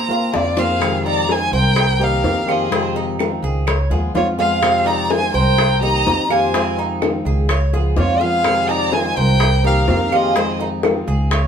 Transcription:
Already playing: upright bass A#2, violin A#5
0.09 steel-string acoustic guitar A#3 C4 F4, cuban tres F4, high bongo
0.33 upright bass F2, steel-string acoustic guitar D3 A#3 C4 F4, violin section F4, violin D5, high bongo
0.57 steel-string acoustic guitar A#3 C4 F4, cuban tres C4, violin section G#4, violin F5, low bongo
0.80 steel-string acoustic guitar C3 D#3 G#3 C4 F4, high bongo, claves
1.05 cuban tres D#4, violin section D5, violin A#5, high bongo
1.29 steel-string acoustic guitar D#3 G#3 C4 F4, violin section C5, violin G#5, high bongo
1.51 upright bass C2, violin section A#4, cuban tres C5
1.56 violin G5
1.76 muted steel-string acoustic guitar stroke, high bongo, claves
1.99 steel-string acoustic guitar D#3 A#3 C4 G4, cuban tres D#4, violin section A#4, high bongo
2.04 violin F5
2.23 upright bass F2, steel-string acoustic guitar D#3 A#3 C4 G4, high bongo, low bongo
2.47 steel-string acoustic guitar D#3 A#3 C4 G4, cuban tres F4, violin section G#4, high bongo, claves
2.51 violin D#5
2.70 steel-string acoustic guitar C3 D#3 G#3 C4 F4, cuban tres C4, high bongo
2.96 cuban tres D#4, high bongo
3.19 steel-string acoustic guitar D#3 G#3 C4 F4, high bongo, claves
3.42 upright bass C#2, cuban tres G#4
3.67 cuban tres C#5, muted steel-string acoustic guitar stroke, high bongo, claves
3.90 upright bass D#2, steel-string acoustic guitar F3 G#3 B3 F4, cuban tres G#4, high bongo
4.14 upright bass F2, steel-string acoustic guitar F3 G#3 B3 F4, cuban tres F4, violin section F4, violin C#5, high bongo, low bongo
4.38 steel-string acoustic guitar F3 G#3 B3 F4, cuban tres F4, violin section G#4, violin F5, high bongo
4.62 steel-string acoustic guitar C3 D#3 G#3 C4 F4, high bongo, claves
4.86 cuban tres D#4, violin section D5, violin A#5, high bongo
5.10 steel-string acoustic guitar D#3 G#3 C4 F4, violin section C5, violin G#5, high bongo
5.34 upright bass C2, violin section A#4, cuban tres C5, violin G5
5.58 muted steel-string acoustic guitar stroke, high bongo, claves
5.81 steel-string acoustic guitar D#3 A#3 C4 G4, cuban tres D#4, violin section D#5, violin A#5, high bongo
6.06 upright bass F2, steel-string acoustic guitar D#3 A#3 C4 G4, high bongo, low bongo
6.30 steel-string acoustic guitar D#3 A#3 C4 G4, cuban tres F4, violin section C5, violin G#5, high bongo, claves
6.53 steel-string acoustic guitar C3 D#3 G#3 C4 F4, cuban tres C4, high bongo
6.78 cuban tres D#4, high bongo
7.02 steel-string acoustic guitar D#3 G#3 C4 F4, high bongo, claves
7.25 upright bass C#2, cuban tres G#4
7.49 cuban tres C#5, muted steel-string acoustic guitar stroke, high bongo, claves
7.73 steel-string acoustic guitar F3 G#3 B3 F4, cuban tres G#4, high bongo
7.97 upright bass F2, steel-string acoustic guitar F3 G#3 B3 F4, violin section F4, cuban tres F4, violin C#5, high bongo, low bongo
8.20 steel-string acoustic guitar F3 G#3 B3 F4, cuban tres F4, violin section G#4, violin F5, high bongo
8.44 steel-string acoustic guitar C3 D#3 G#3 C4 F4, high bongo, claves
8.68 cuban tres D#4, violin section D5, violin A#5, high bongo
8.92 steel-string acoustic guitar D#3 G#3 C4 F4, violin section C5, violin G#5, high bongo
9.16 upright bass C2, violin section A#4, cuban tres C5, violin G5
9.40 muted steel-string acoustic guitar stroke, high bongo, claves
9.63 steel-string acoustic guitar D#3 A#3 C4 G4, cuban tres D#4, violin section A#4, violin F5, high bongo
9.87 upright bass F2, steel-string acoustic guitar D#3 A#3 C4 G4, high bongo, low bongo
10.11 steel-string acoustic guitar D#3 A#3 C4 G4, cuban tres F4, violin section G#4, high bongo, claves
10.15 violin D#5
10.35 steel-string acoustic guitar C3 D#3 G#3 C4 F4, cuban tres C4, high bongo
10.60 cuban tres D#4, high bongo
10.83 steel-string acoustic guitar D#3 G#3 C4 F4, high bongo, claves
11.07 upright bass C#2, cuban tres G#4
11.31 cuban tres C#5, muted steel-string acoustic guitar stroke, high bongo, claves

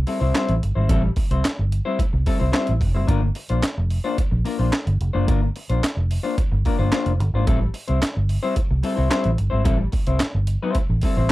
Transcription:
0.07 clean electric guitar G3 C4 E4 A4, open hi-hat
0.20 fingered electric bass C2, clean electric guitar G3 C4 E4 C5
0.35 clean electric guitar G3 C4 E4 C5, snare, clap, closed hi-hat
0.49 fingered electric bass A1, closed hi-hat
0.63 fingered electric bass G1, muted clean electric guitar stroke, closed hi-hat
0.75 fingered electric bass G#1, clean electric guitar G3 C4 E4 C5
0.89 fingered electric bass A1, clean electric guitar G3 C4 E4 A4, kick, closed hi-hat
1.03 muted clean electric guitar stroke
1.16 muted clean electric guitar stroke, kick, open hi-hat
1.31 fingered electric bass C2, clean electric guitar G3 C4 E4 C5, closed hi-hat
1.44 muted clean electric guitar stroke, muted fingered electric bass stroke, snare, clap, closed hi-hat
1.59 fingered electric bass G1, muted clean electric guitar stroke
1.72 closed hi-hat
1.85 clean electric guitar G3 C4 E4 C5
1.99 muted clean electric guitar stroke, kick, closed hi-hat
2.13 fingered electric bass C2, muted clean electric guitar stroke
2.26 clean electric guitar G3 C4 E4 A4, kick, open hi-hat
2.39 fingered electric bass C2, clean electric guitar G3 C4 E4 C5
2.52 clean electric guitar G3 C4 E4 C5, snare, clap, closed hi-hat
2.67 fingered electric bass A1, closed hi-hat
2.80 fingered electric bass F1, muted clean electric guitar stroke, kick, open hi-hat
2.94 fingered electric bass F#1, clean electric guitar G3 C4 E4 C5
3.07 fingered electric bass G1, clean electric guitar A#3 D4 F4 A#4, kick, closed hi-hat
3.22 muted clean electric guitar stroke
3.35 muted clean electric guitar stroke, open hi-hat
3.49 fingered electric bass A#1, clean electric guitar A#3 D4 F4 C5, closed hi-hat
3.63 muted clean electric guitar stroke, snare, clap, closed hi-hat
3.78 fingered electric bass F1, muted clean electric guitar stroke
3.90 open hi-hat
4.04 clean electric guitar A#3 D4 F4 C5
4.18 muted clean electric guitar stroke, kick, closed hi-hat
4.31 fingered electric bass A#1, muted clean electric guitar stroke
4.45 clean electric guitar A#3 D4 F4 A#4, open hi-hat
4.59 fingered electric bass A#1, clean electric guitar A#3 D4 F4 C5
4.73 muted clean electric guitar stroke, snare, clap, closed hi-hat
4.86 fingered electric bass G1, muted clean electric guitar stroke, closed hi-hat
5.01 fingered electric bass F1, closed hi-hat
5.13 fingered electric bass F#1, clean electric guitar A#3 D4 F4 C5
5.27 fingered electric bass G1, clean electric guitar A#3 D4 F4 A#4, kick, closed hi-hat
5.42 muted clean electric guitar stroke
5.56 muted clean electric guitar stroke, open hi-hat
5.69 fingered electric bass A#1, clean electric guitar A#3 D4 F4 C5, closed hi-hat
5.83 muted clean electric guitar stroke, snare, clap, closed hi-hat
5.96 fingered electric bass F1, muted clean electric guitar stroke
6.11 open hi-hat
6.23 clean electric guitar A#3 D4 F4 C5
6.37 muted clean electric guitar stroke, kick, closed hi-hat
6.52 fingered electric bass G1, muted clean electric guitar stroke
6.65 clean electric guitar A#3 D4 F4 A#4, kick, open hi-hat
6.78 fingered electric bass G1, clean electric guitar A#3 D4 F4 C5
6.92 clean electric guitar A#3 D4 F4 C5, snare, clap, closed hi-hat
7.06 fingered electric bass F1, closed hi-hat
7.20 fingered electric bass G1, muted clean electric guitar stroke, closed hi-hat
7.33 fingered electric bass G#1, clean electric guitar A#3 D4 F4 C5
7.47 fingered electric bass A1, clean electric guitar G3 C4 E4 A4, kick, closed hi-hat
7.60 muted clean electric guitar stroke
7.74 muted clean electric guitar stroke, open hi-hat
7.88 fingered electric bass C2, clean electric guitar G3 C4 E4 C5, closed hi-hat
8.01 muted clean electric guitar stroke, snare, clap, closed hi-hat
8.15 fingered electric bass G1, muted clean electric guitar stroke
8.29 open hi-hat
8.43 clean electric guitar G3 C4 E4 C5
8.56 muted clean electric guitar stroke, kick, closed hi-hat
8.71 fingered electric bass C2, muted clean electric guitar stroke
8.83 clean electric guitar G3 C4 E4 A4, open hi-hat
8.96 fingered electric bass C2, clean electric guitar G3 C4 E4 C5
9.09 clean electric guitar G3 C4 E4 C5, snare, clap, closed hi-hat
9.24 fingered electric bass A1, closed hi-hat
9.37 fingered electric bass G1, muted clean electric guitar stroke, closed hi-hat
9.50 fingered electric bass G#1, clean electric guitar G3 C4 E4 C5
9.64 fingered electric bass A1, clean electric guitar G3 C4 E4 A4, kick, closed hi-hat
9.78 muted clean electric guitar stroke
9.92 muted clean electric guitar stroke, kick, open hi-hat
10.07 fingered electric bass C2, clean electric guitar G3 C4 E4 C5, closed hi-hat
10.20 muted clean electric guitar stroke, muted fingered electric bass stroke, snare, clap, closed hi-hat
10.35 fingered electric bass G1, muted clean electric guitar stroke
10.47 closed hi-hat
10.62 clean electric guitar G3 C4 E4 C5
10.75 muted clean electric guitar stroke, kick, closed hi-hat
10.90 fingered electric bass A1, muted clean electric guitar stroke
11.01 clean electric guitar G3 C4 E4 A4, kick, open hi-hat
11.17 fingered electric bass A1, clean electric guitar G3 C4 E4 C5

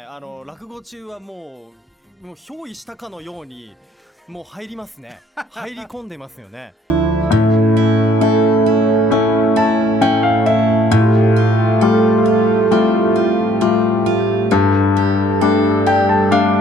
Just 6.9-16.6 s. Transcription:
Already playing: grand piano D2 F3 D4 E4, analog synth pad D2 D3 F3 E4, steel-string acoustic guitar D3 D4 E4 A4
7.30 grand piano A2, analog synth pad A2 A3 C#4, steel-string acoustic guitar A2
7.77 steel-string acoustic guitar E4
8.21 grand piano A3 C#4 E4, steel-string acoustic guitar A4
8.66 steel-string acoustic guitar E4
9.11 grand piano A3 C#4 E4, steel-string acoustic guitar C#4
9.56 steel-string acoustic guitar E4, grand piano A5
10.01 grand piano A3 C#4 E4 G5, steel-string acoustic guitar C#4
10.23 grand piano F5
10.46 steel-string acoustic guitar E4, grand piano E5
10.91 grand piano A2, steel-string acoustic guitar A2, analog synth pad F4 G4
11.36 steel-string acoustic guitar F4
11.81 grand piano G3 A3 F4, steel-string acoustic guitar A4
12.26 steel-string acoustic guitar F4
12.71 grand piano G3 A3 F4, steel-string acoustic guitar C4
13.16 steel-string acoustic guitar F4
13.61 grand piano G3 A3 F4, steel-string acoustic guitar C4
14.06 steel-string acoustic guitar F4
14.50 analog synth pad G2 G3 D4 A4, grand piano G2, steel-string acoustic guitar G3
14.97 steel-string acoustic guitar G4
15.41 grand piano G3 A3 D4, steel-string acoustic guitar A4
15.86 steel-string acoustic guitar G4, grand piano G5
16.09 grand piano A5
16.31 grand piano G3 A3 D4 F5, steel-string acoustic guitar D4

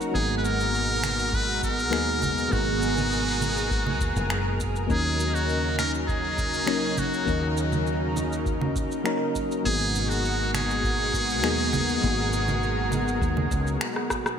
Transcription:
Already playing: analog synth pad C#3 D#4 F#4 A#4, synth keys F#3 A#3 C#4 D#4 A#4
0.01 shaker
0.11 fretless electric bass G#1, analog synth pad B2 G#3, synth keys F#3 A#3 B3, muted trumpet G#4, kick
0.15 synth keys D#4 G#4, shaker
0.38 muted trumpet B4
0.45 muted trumpet A#4, shaker
0.60 shaker
0.74 shaker
1.04 finger snap, low conga, shaker
1.19 shaker
1.33 muted trumpet B4, kick, shaker
1.63 muted trumpet A#4, kick, shaker
1.79 shaker
1.90 fretless electric bass D#2, synth keys F#3 A#3 B3 D#4 G#4, finger snap, shaker
2.22 kick, low conga, shaker
2.38 shaker
2.49 fretless electric bass G#1, synth keys F#3 A#3 B3 D#4, muted trumpet F#4, analog synth pad G#4, kick, shaker
2.53 synth keys G#4
2.82 shaker
2.97 low conga, shaker
3.12 shaker
3.41 low conga, shaker
3.57 shaker
3.71 kick, shaker
3.86 low conga
4.01 fretless electric bass D#2, kick, shaker
4.16 fretless electric bass F#1, shaker
4.30 finger snap, shaker
4.60 kick, shaker
4.76 shaker
4.86 fretless electric bass D#2, analog synth pad C#3 F#3 D#4, synth keys F#3 A#3 C#4 D#4, kick, shaker
4.91 muted trumpet G#4, synth keys A#4
5.20 shaker
5.34 muted trumpet F#4, shaker
5.49 shaker
5.79 muted trumpet A#4, finger snap, low conga, shaker
5.94 shaker
6.08 muted trumpet G#4, kick, shaker
6.38 kick, shaker
6.54 shaker
6.66 fretless electric bass A#1, synth keys F#3 A#3 C#4 D#4 A#4, finger snap, shaker
6.97 muted trumpet F#4, kick, low conga, shaker
7.13 shaker
7.25 fretless electric bass D#2, synth keys F#3 A#3 C#4 D#4, kick, shaker
7.29 synth keys A#4
7.57 shaker
7.72 low conga, shaker
7.87 shaker
8.16 low conga, shaker
8.32 shaker
8.46 kick, shaker
8.61 low conga
8.76 kick, shaker
8.92 shaker
9.04 synth keys F#3 A#3 C#4 D#4 A#4, finger snap, shaker
9.35 kick, shaker
9.52 shaker
9.63 fretless electric bass G#1, analog synth pad B2 G#3 F#4 A#4, synth keys F#3 A#3 B3 D#4, muted trumpet G#4, kick, shaker
9.68 synth keys G#4
9.95 shaker
10.10 muted trumpet F#4, shaker
10.25 shaker
10.54 muted trumpet G#4, finger snap, low conga, shaker
10.70 shaker
10.84 kick, shaker
11.14 kick, shaker
11.30 shaker
11.42 fretless electric bass D#2, synth keys F#3 A#3 B3 D#4 G#4, finger snap, shaker
11.73 kick, low conga, shaker
11.89 shaker
12.01 fretless electric bass G#1, synth keys F#3 A#3 B3 D#4, kick, shaker
12.06 synth keys G#4
12.33 shaker
12.48 low conga, shaker
12.63 shaker
12.92 low conga, shaker
13.08 shaker
13.21 fretless electric bass D#2, kick, shaker
13.37 low conga
13.51 fretless electric bass C#2, kick, shaker
13.67 shaker
13.81 finger snap, shaker
13.96 cross-stick
14.10 kick, cross-stick, shaker
14.26 cross-stick, shaker

